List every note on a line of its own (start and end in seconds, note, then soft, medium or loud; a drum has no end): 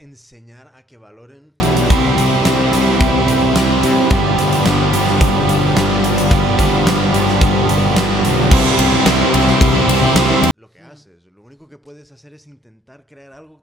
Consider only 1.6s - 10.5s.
1.60 1.91 B1 medium
1.60 1.88 E2 medium
1.60 1.90 E2 medium
1.60 1.88 B2 medium
1.60 1.89 B2 medium
1.60 1.89 E3 medium
1.60 1.90 E3 medium
1.60 1.91 G3 medium
1.60 1.92 B3 loud
1.60 1.88 E4 medium
1.60 8.47 G4 medium
1.60 1.88 D5 medium
1.60 1.86 E5 medium
1.60 8.47 B5 medium
1.60 closed hi-hat medium
1.77 closed hi-hat medium
1.88 2.17 C2 medium
1.88 2.42 C3 medium
1.88 2.71 C3 medium
1.88 2.72 E3 medium
1.88 2.19 G3 medium
1.88 2.74 G3 medium
1.88 2.15 C4 medium
1.88 4.08 C5 medium
1.88 4.08 E5 medium
1.88 kick loud
1.88 closed hi-hat medium
1.92 2.72 C4 medium
1.92 2.72 E4 medium
2.16 2.45 C2 medium
2.16 2.45 G3 medium
2.16 2.46 C4 medium
2.16 closed hi-hat medium
2.44 2.72 C2 medium
2.44 3.00 C3 medium
2.44 2.76 G3 medium
2.44 2.71 C4 medium
2.44 snare loud
2.44 closed hi-hat medium
2.72 2.99 C2 medium
2.72 4.10 C3 medium
2.72 4.10 E3 medium
2.72 4.11 G3 medium
2.72 3.30 G3 medium
2.72 3.25 C4 medium
2.72 4.10 C4 medium
2.72 4.09 E4 loud
2.72 closed hi-hat medium
3.00 3.27 C2 medium
3.00 kick loud
3.00 closed hi-hat medium
3.27 3.55 C2 medium
3.27 3.55 G3 medium
3.27 3.56 C4 medium
3.27 closed hi-hat medium
3.54 3.82 C2 medium
3.54 4.08 C3 medium
3.54 4.13 G3 medium
3.54 4.10 C4 medium
3.54 snare loud
3.54 closed hi-hat medium
3.83 4.10 C3 medium
3.83 closed hi-hat medium
4.09 4.37 G1 medium
4.09 4.64 G2 medium
4.09 4.96 G2 loud
4.09 4.92 D3 medium
4.09 4.40 D3 medium
4.09 4.94 F3 medium
4.09 4.94 G3 loud
4.09 4.36 G3 medium
4.09 4.93 B3 medium
4.09 8.47 D5 medium
4.09 8.47 F5 medium
4.09 kick loud
4.09 closed hi-hat medium
4.13 4.92 G4 loud
4.37 4.64 G1 medium
4.37 4.65 D3 medium
4.37 4.67 G3 medium
4.37 closed hi-hat medium
4.53 closed hi-hat medium
4.64 4.92 G1 medium
4.64 5.74 G2 medium
4.64 4.94 D3 medium
4.64 4.92 G3 medium
4.64 snare loud
4.64 closed hi-hat medium
4.92 5.20 G1 loud
4.92 5.50 D3 medium
4.92 6.30 D3 medium
4.92 6.30 F3 medium
4.92 5.47 G3 medium
4.92 6.32 G3 medium
4.92 6.29 B3 medium
4.92 6.34 G4 medium
4.92 closed hi-hat medium
4.96 6.30 G2 medium
5.07 snare soft
5.21 5.73 G1 medium
5.21 kick loud
5.21 closed hi-hat medium
5.47 5.76 D3 medium
5.47 5.78 G3 medium
5.47 closed hi-hat medium
5.75 6.28 G1 medium
5.75 6.29 G2 medium
5.75 6.30 D3 medium
5.75 6.32 G3 medium
5.75 snare loud
5.75 closed hi-hat medium
6.04 closed hi-hat medium
6.18 closed hi-hat medium
6.30 6.57 G1 medium
6.30 6.85 G2 medium
6.30 7.12 G2 medium
6.30 7.12 D3 medium
6.30 6.60 D3 medium
6.30 7.12 F3 medium
6.30 7.13 G3 loud
6.30 6.56 G3 loud
6.30 7.13 B3 loud
6.30 kick loud
6.30 closed hi-hat medium
6.34 7.11 G4 loud
6.58 6.85 G1 medium
6.58 6.86 D3 medium
6.58 6.88 G3 medium
6.58 kick medium
6.58 closed hi-hat medium
6.86 7.12 G1 medium
6.86 7.41 G2 medium
6.86 7.15 D3 medium
6.86 7.12 G3 medium
6.86 snare loud
6.86 closed hi-hat medium
7.12 7.40 G1 medium
7.12 8.50 G2 medium
7.12 8.50 D3 medium
7.12 7.71 D3 medium
7.12 8.50 F3 medium
7.12 7.67 G3 medium
7.12 8.49 G3 medium
7.12 8.49 B3 medium
7.12 8.49 G4 medium
7.12 closed hi-hat medium
7.28 snare soft
7.41 7.67 G1 medium
7.41 kick loud
7.41 closed hi-hat medium
7.68 7.95 G1 medium
7.68 7.96 D3 medium
7.68 7.97 G3 medium
7.68 closed hi-hat medium
7.96 8.22 G1 medium
7.96 8.49 G2 medium
7.96 8.49 D3 medium
7.96 8.51 G3 medium
7.96 snare loud
7.96 closed hi-hat medium
8.25 8.52 B1 medium
8.25 closed hi-hat medium
8.50 8.68 C2 loud
8.50 9.05 C3 medium
8.50 9.05 C3 loud
8.50 8.77 E3 medium
8.50 8.95 G3 medium
8.50 8.78 G3 loud
8.50 8.80 C4 loud
8.50 8.91 C4 loud
8.50 8.80 E4 loud
8.50 10.51 G4 medium
8.50 10.51 C5 medium
8.50 10.51 E5 medium
8.50 10.51 C6 medium
8.50 kick loud
8.50 crash loud
8.78 8.95 C2 medium
8.78 9.06 E3 medium
8.78 8.94 G3 medium
8.78 8.93 C4 medium
8.78 8.91 E4 medium
8.78 ride medium
8.92 9.06 G3 medium
8.92 9.07 G3 medium
8.92 9.08 C4 medium
8.92 9.07 C4 medium
8.92 9.08 E4 medium
9.05 9.23 C2 loud
9.05 9.32 C3 medium
9.05 10.13 C3 medium
9.05 9.32 E3 loud
9.05 9.33 G3 loud
9.05 9.34 G3 medium
9.05 9.34 C4 loud
9.05 9.36 C4 medium
9.05 9.35 E4 loud
9.05 snare loud
9.05 ride loud
9.32 9.50 C2 loud
9.32 9.74 C3 medium
9.32 9.86 E3 medium
9.32 9.48 G3 medium
9.32 9.47 G3 medium
9.32 9.47 C4 medium
9.32 9.46 C4 medium
9.32 9.46 E4 medium
9.32 ride medium
9.47 9.75 G3 medium
9.47 9.74 C4 medium
9.47 9.73 E4 medium
9.47 muted distorted electric guitar stroke soft
9.47 snare soft
9.61 9.78 C2 loud
9.61 kick loud
9.61 ride loud
9.74 9.87 G3 medium
9.74 9.88 G3 medium
9.74 9.90 C4 medium
9.74 9.88 C4 medium
9.74 9.89 E4 medium
9.87 10.04 C2 medium
9.87 10.14 C3 medium
9.87 10.15 E3 medium
9.87 10.03 G3 medium
9.87 10.01 G3 medium
9.87 10.01 C4 medium
9.87 10.01 E4 medium
9.87 ride medium
9.91 10.01 C4 medium
10.01 10.14 G3 medium
10.01 10.15 C4 medium
10.01 10.17 E4 medium
10.01 muted distorted electric guitar stroke medium
10.14 10.32 C2 medium
10.14 10.51 C3 loud
10.14 10.51 E3 loud
10.14 10.30 G3 loud
10.14 10.51 G3 loud
10.14 10.29 C4 loud
10.14 10.28 E4 loud
10.14 snare loud
10.14 ride loud
10.19 10.51 C4 loud
10.28 10.51 G3 medium
10.28 10.51 C4 medium
10.28 10.51 E4 medium
10.43 10.51 E2 loud
10.43 ride medium